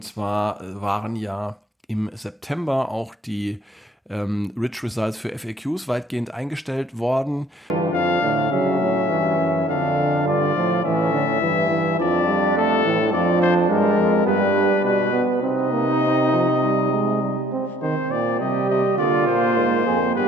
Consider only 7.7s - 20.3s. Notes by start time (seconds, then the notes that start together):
Already playing: G2 E3 D4
7.92 F2 F3 D4 F5
8.22 A2 D3
8.50 C#3 F#3 C#4 E5
8.81 A2
9.10 G2 E3
9.38 F#2
9.67 F2 D3 D4 F5
10.26 G2 F4 D5
10.55 A2 F3
10.84 A2 E3 C#4 E5
11.13 D3
11.41 G2 E3 E4
11.70 E3
11.99 F2 F3 D4 D5
12.27 G3
12.57 A3 A4
12.85 A2 E3
13.12 F2 F3 D4 D5
13.42 C5
13.69 G2 G#3 A#4
13.97 F2
14.24 G2 G3 B3 B4
14.53 D4
14.84 B2 B4
15.13 B3
15.41 C3 C4 D#4 D#5
15.73 A#3
16.03 C4
16.33 F3
16.63 G3
16.92 G#3
17.22 G3
17.52 C4
17.82 D#3 C4 C5
18.11 A#2 D5
18.38 C3 G3 G4 D#5
18.69 C3 D#5
18.97 D3 A#3 F4 D5
19.27 A#2 C5
19.57 G#2
19.86 F2 G#4
20.15 G2 B3 G4 B4